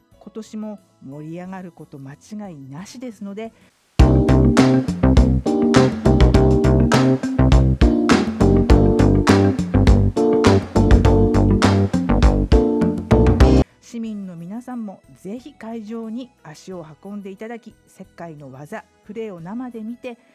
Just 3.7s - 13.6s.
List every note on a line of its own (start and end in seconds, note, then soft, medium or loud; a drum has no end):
3.99 4.20 C2 loud
3.99 4.75 A#3 medium
3.99 4.75 D4 medium
3.99 4.75 D#4 medium
3.99 4.75 G4 medium
3.99 kick loud
3.99 closed hi-hat medium
3.99 muted conga medium
4.15 muted clean electric guitar stroke soft
4.29 4.50 C2 loud
4.29 4.41 C4 medium
4.29 closed hi-hat medium
4.29 muted conga soft
4.45 4.55 A#3 medium
4.58 4.79 C3 medium
4.58 snare loud
4.58 clap medium
4.58 closed hi-hat loud
4.58 high conga medium
4.74 4.84 C4 medium
4.88 muted clean electric guitar stroke soft
4.88 closed hi-hat medium
4.88 low conga medium
5.03 5.13 C2 medium
5.03 5.14 C4 medium
5.17 5.38 C2 medium
5.17 5.29 A#3 medium
5.17 kick loud
5.17 closed hi-hat loud
5.17 muted conga soft
5.46 5.84 A#3 medium
5.46 5.84 D4 medium
5.46 5.84 D#4 medium
5.46 5.84 G4 medium
5.46 muted clean electric guitar stroke soft
5.46 closed hi-hat medium
5.62 5.73 A#3 medium
5.75 5.87 C3 loud
5.75 5.88 G3 medium
5.75 snare loud
5.75 clap medium
5.75 closed hi-hat medium
5.75 high conga medium
5.92 muted clean electric guitar stroke soft
5.92 high conga soft
6.05 6.16 C2 medium
6.05 6.24 A#3 medium
6.05 6.24 D4 medium
6.05 6.25 D#4 medium
6.05 6.25 G4 medium
6.05 closed hi-hat medium
6.05 high conga medium
6.21 6.30 B1 medium
6.21 6.31 A#3 medium
6.21 kick loud
6.21 closed hi-hat medium
6.34 6.55 C2 loud
6.34 7.10 A#3 medium
6.34 6.47 C4 medium
6.34 7.10 D4 medium
6.34 7.10 D#4 medium
6.34 7.10 G4 medium
6.34 kick loud
6.34 closed hi-hat medium
6.34 muted conga soft
6.50 closed hi-hat soft
6.64 6.85 C2 medium
6.64 muted clean electric guitar stroke soft
6.64 closed hi-hat medium
6.64 muted conga soft
6.80 6.90 A#3 medium
6.93 7.14 C3 medium
6.93 snare loud
6.93 clap medium
6.93 closed hi-hat medium
6.93 high conga medium
7.23 7.35 C4 medium
7.23 closed hi-hat medium
7.39 7.48 C2 medium
7.39 7.49 C4 medium
7.52 7.73 C2 medium
7.52 kick loud
7.52 closed hi-hat loud
7.81 8.19 A#3 medium
7.81 7.94 A#3 medium
7.81 8.20 D4 medium
7.81 8.20 D#4 medium
7.81 8.20 F4 medium
7.81 kick medium
7.81 closed hi-hat medium
8.10 8.23 G3 medium
8.10 snare loud
8.10 clap medium
8.10 closed hi-hat medium
8.10 high conga medium
8.27 high conga soft
8.40 8.61 F#1 medium
8.40 8.60 A#3 medium
8.40 8.60 D4 medium
8.40 8.60 D#4 medium
8.40 8.60 G4 medium
8.40 muted clean electric guitar stroke soft
8.40 closed hi-hat medium
8.40 high conga medium
8.57 8.67 A#3 medium
8.69 8.91 G1 loud
8.69 9.45 A#3 medium
8.69 9.45 D4 medium
8.69 9.45 F4 medium
8.69 9.46 A4 medium
8.69 kick loud
8.69 closed hi-hat medium
8.69 muted conga medium
8.86 muted clean electric guitar stroke soft
8.99 9.20 G1 loud
8.99 9.11 C4 medium
8.99 closed hi-hat medium
8.99 muted conga soft
9.15 9.26 A#3 medium
9.28 9.50 G2 medium
9.28 snare loud
9.28 clap medium
9.28 closed hi-hat medium
9.28 high conga medium
9.44 9.55 C4 medium
9.58 muted clean electric guitar stroke soft
9.58 closed hi-hat medium
9.58 low conga medium
9.74 9.84 G1 medium
9.74 9.84 C4 medium
9.87 10.08 G1 medium
9.87 9.99 A#3 medium
9.87 kick loud
9.87 closed hi-hat loud
9.87 muted conga soft
10.16 10.55 A#3 medium
10.16 10.55 D4 medium
10.16 10.55 F4 medium
10.16 10.55 A4 medium
10.16 muted clean electric guitar stroke soft
10.16 closed hi-hat medium
10.33 10.43 A#3 medium
10.45 10.57 G2 loud
10.45 10.58 G3 medium
10.45 snare loud
10.45 clap medium
10.45 closed hi-hat medium
10.45 high conga medium
10.62 muted clean electric guitar stroke soft
10.62 high conga soft
10.75 10.87 G1 medium
10.75 10.95 A#3 medium
10.75 10.95 D4 medium
10.75 10.95 F4 medium
10.75 10.95 A4 medium
10.75 closed hi-hat medium
10.75 high conga medium
10.91 11.01 F#1 medium
10.91 11.02 A#3 medium
10.91 kick loud
10.91 closed hi-hat medium
11.04 11.26 G1 loud
11.04 11.17 G3 medium
11.04 11.80 A#3 medium
11.04 11.81 D4 medium
11.04 11.81 F4 medium
11.04 11.81 A4 medium
11.04 kick loud
11.04 closed hi-hat medium
11.04 muted conga soft
11.34 11.55 G1 loud
11.34 muted clean electric guitar stroke soft
11.34 closed hi-hat medium
11.34 muted conga soft
11.51 11.61 G3 medium
11.63 11.85 G2 medium
11.63 snare loud
11.63 clap medium
11.63 closed hi-hat medium
11.63 high conga medium
11.93 12.05 C4 medium
11.93 closed hi-hat medium
11.93 low conga medium
12.09 12.19 G1 medium
12.09 12.20 A#3 medium
12.23 12.43 G1 loud
12.23 kick loud
12.23 closed hi-hat loud
12.52 12.90 A#3 medium
12.52 12.64 C4 medium
12.52 12.90 D4 medium
12.52 12.90 F4 medium
12.52 12.90 A4 medium
12.52 kick medium
12.52 closed hi-hat medium
12.81 12.94 D4 medium
12.81 high tom medium
12.81 high conga medium
12.98 high conga soft
13.11 13.32 B1 medium
13.11 13.30 A#3 medium
13.11 13.30 D4 medium
13.11 13.31 F4 medium
13.11 13.31 A4 medium
13.11 muted clean electric guitar stroke soft
13.11 mid tom medium
13.11 high conga medium
13.26 13.37 A#3 medium
13.26 floor tom medium
13.40 13.61 C2 loud
13.40 13.62 D#3 medium
13.40 13.62 A#3 medium
13.40 13.62 C4 medium
13.40 13.52 C4 medium
13.40 13.62 D4 medium
13.40 13.62 D#4 medium
13.40 13.62 G4 medium
13.40 kick loud
13.40 crash medium
13.40 muted conga medium
13.56 closed hi-hat medium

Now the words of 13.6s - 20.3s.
市民の皆さんもぜひ会場に足を運んでいただき世界の技プレーを生で見て